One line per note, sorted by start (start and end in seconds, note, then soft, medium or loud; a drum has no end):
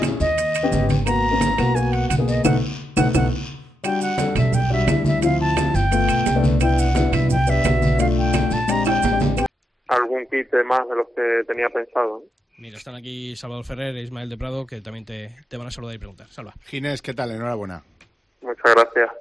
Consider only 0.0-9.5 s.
0.00 0.14 A#1 medium
0.00 0.23 C#4 medium
0.00 0.23 E4 medium
0.00 0.24 G#4 medium
0.00 high conga medium
0.00 high timbale medium
0.00 short guiro medium
0.00 claves medium
0.00 maracas medium
0.20 0.68 D#2 medium
0.20 0.86 D#5 medium
0.20 high conga soft
0.20 short guiro medium
0.20 maracas soft
0.37 high conga soft
0.37 high timbale medium
0.37 long guiro medium
0.37 maracas medium
0.54 high conga soft
0.54 high timbale medium
0.54 claves medium
0.54 maracas medium
0.63 0.93 B3 medium
0.63 0.94 C#4 medium
0.63 0.94 G4 loud
0.72 1.53 G#1 medium
0.72 high conga medium
0.72 low timbale medium
0.72 short guiro medium
0.72 maracas medium
0.89 high conga medium
0.89 high timbale medium
0.89 short guiro medium
0.89 maracas soft
1.06 1.25 A#3 medium
1.06 1.25 B3 medium
1.06 1.25 F#4 medium
1.06 1.77 A#5 loud
1.06 high conga soft
1.06 high timbale medium
1.06 long guiro medium
1.06 claves medium
1.06 maracas medium
1.31 1.50 A#3 medium
1.31 1.50 B3 medium
1.31 1.51 C#4 medium
1.41 high conga medium
1.41 high timbale medium
1.41 short guiro medium
1.41 maracas medium
1.58 2.07 B1 medium
1.58 1.70 A#3 medium
1.58 1.71 B3 medium
1.58 1.71 F#4 medium
1.58 high conga soft
1.58 high timbale medium
1.58 short guiro medium
1.58 claves medium
1.58 maracas soft
1.75 2.06 A#3 medium
1.75 2.06 B3 medium
1.75 2.06 F#4 medium
1.75 1.94 G#5 medium
1.75 high conga soft
1.75 long guiro medium
1.75 maracas medium
1.92 2.08 F#5 medium
1.92 high conga soft
1.92 high timbale medium
2.09 2.43 B1 medium
2.09 2.15 F#5 medium
2.09 high conga medium
2.09 high timbale medium
2.09 short guiro medium
2.09 claves medium
2.09 maracas medium
2.18 2.45 A#3 medium
2.18 2.43 B3 medium
2.18 2.45 G#4 medium
2.28 2.44 D#5 medium
2.28 short guiro medium
2.28 maracas soft
2.44 2.58 B1 medium
2.44 2.56 A3 loud
2.44 2.56 B3 medium
2.44 2.56 D#4 medium
2.44 2.56 F#5 medium
2.44 high conga medium
2.44 high timbale medium
2.44 long guiro medium
2.44 claves medium
2.44 maracas loud
2.97 3.10 B1 medium
2.97 3.08 A3 medium
2.97 3.08 B3 medium
2.97 3.08 D#4 medium
2.97 3.08 F#5 medium
2.97 high conga medium
2.97 high timbale medium
2.97 long guiro medium
2.97 claves loud
2.97 maracas medium
3.14 3.27 B1 medium
3.14 3.26 A3 medium
3.14 3.26 B3 medium
3.14 3.26 D#4 medium
3.14 3.26 F#5 medium
3.14 high conga loud
3.14 high timbale medium
3.14 long guiro medium
3.14 claves loud
3.14 maracas medium
3.84 4.08 G3 medium
3.84 4.08 D4 medium
3.84 4.09 F#4 medium
3.84 4.00 G5 medium
3.84 high conga soft
3.84 high timbale medium
3.84 long guiro medium
3.84 claves medium
3.84 maracas medium
4.01 4.34 F#5 medium
4.01 high conga soft
4.01 maracas medium
4.18 4.55 G3 medium
4.18 4.55 D4 medium
4.18 4.55 A4 medium
4.18 high conga medium
4.18 high timbale medium
4.18 low timbale medium
4.18 short guiro medium
4.18 maracas medium
4.35 4.84 B1 medium
4.35 4.56 E5 medium
4.35 high conga soft
4.35 low conga medium
4.35 high timbale medium
4.35 short guiro medium
4.35 claves medium
4.35 maracas soft
4.52 4.71 G5 medium
4.52 high conga soft
4.52 low conga medium
4.52 long guiro medium
4.52 maracas medium
4.70 4.82 G3 medium
4.70 4.83 D4 medium
4.70 4.83 F#4 medium
4.70 5.04 E5 medium
4.70 high conga soft
4.87 5.68 D2 medium
4.87 5.22 G3 medium
4.87 5.23 D4 medium
4.87 5.23 E4 medium
4.87 high conga medium
4.87 high timbale medium
4.87 low timbale medium
4.87 short guiro medium
4.87 claves medium
4.87 maracas medium
5.04 5.22 E5 medium
5.04 high conga medium
5.04 short guiro medium
5.04 maracas soft
5.22 5.78 F3 medium
5.22 5.78 C4 medium
5.22 5.79 E4 medium
5.22 5.39 F5 medium
5.22 high conga soft
5.22 high timbale medium
5.22 long guiro medium
5.22 maracas medium
5.39 5.77 A5 loud
5.39 high conga soft
5.57 high conga loud
5.57 high timbale loud
5.57 low timbale medium
5.57 short guiro medium
5.57 claves medium
5.57 maracas medium
5.74 6.06 G1 medium
5.74 6.44 G5 loud
5.74 short guiro medium
5.74 maracas soft
5.91 6.22 A3 medium
5.91 6.22 B3 medium
5.91 6.22 F4 medium
5.91 high conga soft
5.91 high timbale medium
5.91 long guiro medium
5.91 maracas medium
6.08 6.25 B1 medium
6.08 high conga soft
6.08 high timbale medium
6.08 claves medium
6.08 maracas medium
6.25 7.07 C2 medium
6.25 high conga soft
6.25 high timbale medium
6.25 low timbale medium
6.25 short guiro medium
6.25 maracas medium
6.34 6.53 A3 medium
6.34 6.53 B3 medium
6.34 6.54 D4 medium
6.43 high conga medium
6.43 short guiro medium
6.43 maracas soft
6.61 6.85 B3 medium
6.61 6.85 D4 medium
6.61 6.86 E4 medium
6.61 6.81 G5 medium
6.61 high timbale medium
6.61 long guiro medium
6.61 claves medium
6.61 maracas medium
6.77 7.15 F#5 medium
6.77 high conga soft
6.77 maracas medium
6.95 7.32 B3 medium
6.95 7.32 D4 medium
6.95 7.33 E4 medium
6.95 high conga medium
6.95 high timbale medium
6.95 low timbale medium
6.95 short guiro medium
6.95 maracas medium
7.12 7.61 C2 medium
7.12 7.30 E5 medium
7.12 high conga soft
7.12 low conga medium
7.12 high timbale medium
7.12 short guiro medium
7.12 claves medium
7.12 maracas soft
7.30 7.51 G5 medium
7.30 high conga soft
7.30 low conga medium
7.30 long guiro medium
7.30 maracas medium
7.47 7.59 B3 medium
7.47 7.60 D4 medium
7.47 7.60 G4 medium
7.47 8.01 E5 loud
7.47 high conga soft
7.47 maracas medium
7.64 8.46 B1 medium
7.64 7.99 B3 medium
7.64 7.98 D4 medium
7.64 8.00 F#4 medium
7.64 high conga medium
7.64 high timbale medium
7.64 low timbale medium
7.64 short guiro medium
7.64 claves medium
7.64 maracas medium
7.82 high conga medium
7.82 short guiro medium
7.82 maracas soft
7.99 8.54 A3 medium
7.99 8.55 D4 medium
7.99 8.55 F4 medium
7.99 8.07 F5 medium
7.99 high conga soft
7.99 high timbale medium
7.99 long guiro medium
7.99 maracas medium
8.17 8.55 G5 medium
8.17 high conga soft
8.33 high conga medium
8.33 high timbale medium
8.33 low timbale medium
8.33 short guiro medium
8.33 claves medium
8.33 maracas medium
8.50 9.00 A#1 medium
8.50 8.73 A5 loud
8.50 short guiro medium
8.50 maracas soft
8.68 8.98 G#3 medium
8.68 8.99 C4 medium
8.68 8.99 D4 medium
8.68 8.99 G4 medium
8.68 8.86 A#5 loud
8.68 high conga soft
8.68 high timbale medium
8.68 long guiro medium
8.68 maracas medium
8.85 9.19 G5 loud
8.85 high conga soft
8.85 high timbale loud
8.85 claves medium
8.85 maracas medium
9.03 9.46 A1 medium
9.03 high conga soft
9.03 low timbale medium
9.03 short guiro medium
9.03 maracas medium
9.11 9.30 G#3 medium
9.11 9.30 C4 medium
9.11 9.30 D4 medium
9.11 9.31 G4 medium
9.20 high conga medium
9.20 low timbale medium
9.20 short guiro medium
9.20 maracas soft
9.37 9.46 B3 medium
9.37 9.46 C4 medium
9.37 9.46 G4 medium
9.37 9.46 G5 medium
9.37 high conga soft
9.37 high timbale medium
9.37 long guiro medium
9.37 claves medium
9.37 maracas medium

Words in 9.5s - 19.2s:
algún quite más de los que tenía pensado. Mira, están aquí Salvador Ferrer e Ismael de Prado que también te, te van a saludar y preguntar. Salva. Ginés, ¿qué tal? Enhorabuena. Muchas gracias.